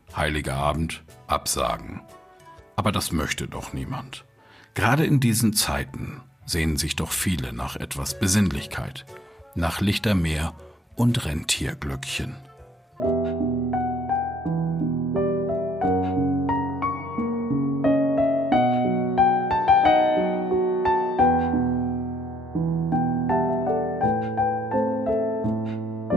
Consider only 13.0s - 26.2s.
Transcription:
13.02 E2 G4 E5
13.40 B2
13.73 F#5
14.09 G5
14.45 E3
14.81 B2
15.14 G3 D5
15.49 E5
15.81 F#2 A#4 F#5
16.16 C#3
16.49 A#5
16.82 C#6
17.18 A#3
17.50 C#3
17.84 C#4 D#5
18.18 E5
18.52 B2 D#5 F#5
18.85 F#3
19.18 G5
19.51 A5
19.68 G5
19.83 D#4 D#5 F#5
20.17 F#3
20.51 F#4
20.85 A5
21.19 E2 B4 G5
21.53 B2
22.55 E3
22.92 B2 G5
23.29 G3 E5 F#5 A5
23.48 E5
23.66 A4 D5 F#5
24.01 A2 B4 G5
24.37 B4 G5
24.71 A3 C4 C5 A5
25.06 A4 E5
25.44 A2
26.10 F3 A3 C4 F4 D5

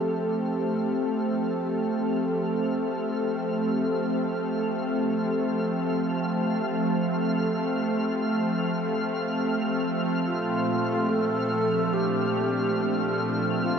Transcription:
Already playing: F3 A3 C4 G4 A4 F6
10.26 A#2 F4
11.09 A4
11.71 D4
11.93 G4
13.63 F4

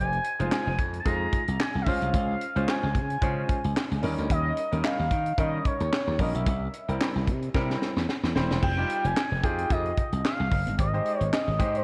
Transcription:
Already playing: F1 G4 C5
0.00 G#5
0.13 closed hi-hat
0.24 closed hi-hat
0.39 F1 G#3 D#4 F4 C5, closed hi-hat
0.52 G#5, snare, clap
0.67 F1
0.78 F2, kick, closed hi-hat
0.93 closed hi-hat
1.00 A5
1.05 F2 G#3 D#4 F4 G#4 A#5, kick, closed hi-hat
1.32 kick, closed hi-hat
1.48 C2, closed hi-hat
1.60 G#5, snare, clap
1.75 C2
1.82 E5
1.86 C#2 G#3 C#4 F4 C5 F5, kick, open hi-hat
2.02 C2, closed hi-hat
2.14 C#2 F5, kick, closed hi-hat
2.41 closed hi-hat
2.56 C#2 G#3 C#4 F4 C5, closed hi-hat
2.68 G#5, snare, clap
2.83 C#2
2.95 C#3, kick, closed hi-hat
3.10 closed hi-hat
3.21 C#3 G#3 C#4 F4 C5, kick, closed hi-hat
3.49 kick, closed hi-hat
3.64 C#2, closed hi-hat
3.77 snare, clap
3.91 C#2, closed hi-hat
4.02 D#2 G3 C#4 D#4 A#4, open hi-hat
4.18 D2, closed hi-hat
4.30 D#2 D#5, kick, closed hi-hat
4.57 closed hi-hat
4.72 D#2 G3 C#4 D#4 A#4, closed hi-hat
4.84 F5, snare, clap
5.00 D#2
5.11 D#3, kick, closed hi-hat
5.26 closed hi-hat
5.38 D#3 G3 C#4 D#4 A#4 D#5, kick, closed hi-hat
5.65 C#5, kick, closed hi-hat
5.80 D#2, closed hi-hat
5.93 snare, clap
6.08 D#2
6.19 A#1 G3 C#4 D#4 A#4 D#5, kick, open hi-hat
6.35 B1 E5, closed hi-hat
6.46 C2, kick, closed hi-hat
6.73 closed hi-hat
6.88 C2 G3 C4 E4 A#4, closed hi-hat
7.01 snare, clap
7.16 C2
7.27 C3, kick, closed hi-hat
7.42 closed hi-hat
7.54 C3 G3 C4 E4 A#4, kick, snare
7.70 snare
7.82 snare
7.96 E2, snare
8.09 snare
8.23 E2, snare
8.35 D#1 G3 C4 E4 C5, snare
8.50 E1, snare
8.62 F1 F4 G#4 G5, kick, crash
8.77 G3 D#4 F4 G4
8.89 closed hi-hat
9.04 F1 G#5, closed hi-hat
9.17 snare, clap
9.31 F1
9.43 F2 D#4 F4 G4 G#4 G5, kick, closed hi-hat
9.58 closed hi-hat
9.70 F2 D#5, kick, closed hi-hat
9.85 closed hi-hat
9.97 kick, closed hi-hat
10.12 C2, closed hi-hat
10.25 F5, snare, clap
10.40 C2
10.51 F#1, kick, open hi-hat
10.67 G1, closed hi-hat
10.78 G#1 G4 C5 D#5, kick, closed hi-hat
10.93 G#3 D#4 G4 C5, closed hi-hat
11.05 closed hi-hat
11.21 G#1, closed hi-hat
11.33 D#5, snare, clap
11.47 G#1
11.59 G#2 G#3 D#4 G4 C5, kick, closed hi-hat
11.75 C5, closed hi-hat

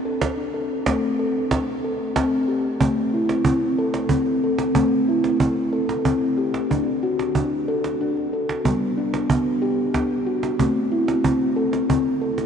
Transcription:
Already playing: D4
0.05 A4
0.21 cajon bass, cajon slap
0.38 D4
0.54 A4
0.86 A3 C4, cajon bass, cajon slap
1.18 A4, cajon slap
1.51 C4, cajon bass, cajon slap
1.84 A4
2.16 C4, cajon bass, cajon slap
2.48 G4
2.81 A3 C4, cajon bass
3.14 E4
3.29 cajon slap
3.45 C4, cajon bass
3.77 A4, cajon slap
3.94 cajon slap
4.09 C4, cajon bass
4.26 cajon slap
4.44 A4
4.58 cajon slap
4.75 A3 C4, cajon bass
5.09 E4
5.24 cajon slap
5.40 C4, cajon bass
5.73 A4, cajon slap
5.89 cajon slap
6.05 C4, cajon bass
6.22 cajon slap
6.38 G4
6.54 cajon slap
6.70 D4, cajon bass
7.03 F#4
7.19 cajon slap
7.35 D4, cajon bass
7.68 A4, cajon slap
7.84 cajon slap
8.01 D4
8.17 cajon slap
8.33 A4
8.49 cajon slap
8.65 G3 B3, cajon bass
8.97 D4
9.14 cajon slap
9.30 B3, cajon bass
9.62 G4
9.94 B3, cajon bass, cajon slap
10.11 cajon slap
10.26 F#4
10.43 cajon slap
10.59 A3 C4, cajon bass
10.92 E4
11.08 cajon slap
11.24 C4, cajon bass
11.56 A4, cajon slap
11.73 cajon slap
11.89 C4, cajon bass
12.06 cajon slap
12.21 A4
12.38 cajon slap

